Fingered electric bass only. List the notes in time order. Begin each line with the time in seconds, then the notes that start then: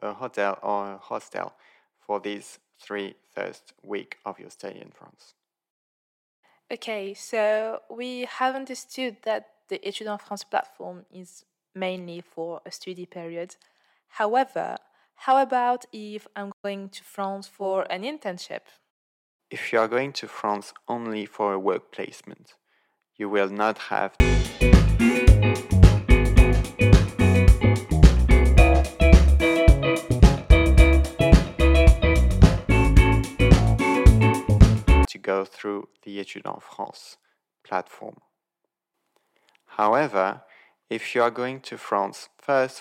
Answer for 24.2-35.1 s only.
24.20 G#1
24.61 G#1
24.73 G#1
25.28 G#2
25.72 F#2
25.83 G#2
26.11 G#1
26.26 G1
26.38 G#1
26.81 G#2
27.21 F#2
27.48 muted fingered electric bass stroke
27.64 G#2
27.91 D#2
28.03 B1
28.31 C2
28.58 C#2
29.01 C#2
29.12 C#2
29.68 C#3
30.10 B2
30.22 C#3
30.50 D#2
30.66 C2
30.78 C#2
31.20 C#3
31.59 C#2
32.03 D#2
32.15 B1
32.29 F#1
32.42 G#1
32.68 A1
32.84 G#1
32.97 A1
33.39 A1
33.52 A1
34.06 A2
34.48 G#2
34.61 A2
34.89 C#2